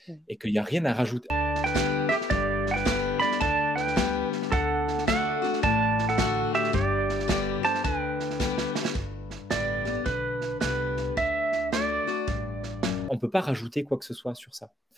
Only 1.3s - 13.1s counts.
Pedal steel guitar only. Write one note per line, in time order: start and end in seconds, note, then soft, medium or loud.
1.30 1.62 D5 medium
1.30 1.61 A5 medium
1.64 2.08 B4 medium
1.64 2.07 G5 medium
2.09 2.17 G4 medium
2.09 2.15 E5 medium
2.30 2.69 G4 medium
2.30 2.72 D5 loud
2.71 2.76 F#5 medium
2.71 3.17 G5 medium
2.76 3.18 B4 medium
3.20 3.40 D5 medium
3.20 3.41 B5 medium
3.40 3.74 D5 medium
3.40 3.74 A5 loud
3.76 4.28 B4 medium
3.76 4.28 G5 medium
4.52 5.03 A4 medium
4.52 5.04 F#5 loud
5.08 5.60 A4 medium
5.08 5.59 F#5 medium
5.63 6.05 D5 medium
5.63 6.10 A5 loud
6.09 6.51 A4 medium
6.09 6.54 F#5 medium
6.55 6.73 G4 medium
6.55 6.73 E5 medium
6.74 7.60 G4 medium
6.74 7.60 D5 medium
7.65 7.83 C5 medium
7.65 7.83 A5 medium
7.84 8.71 B4 medium
7.84 8.71 G5 medium
9.51 10.08 D5 medium
10.06 10.60 B4 medium
10.61 11.18 B4 medium
11.17 11.69 E5 medium
11.73 13.08 D5 medium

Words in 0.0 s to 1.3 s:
et qu'il n'y a rien à rajouter.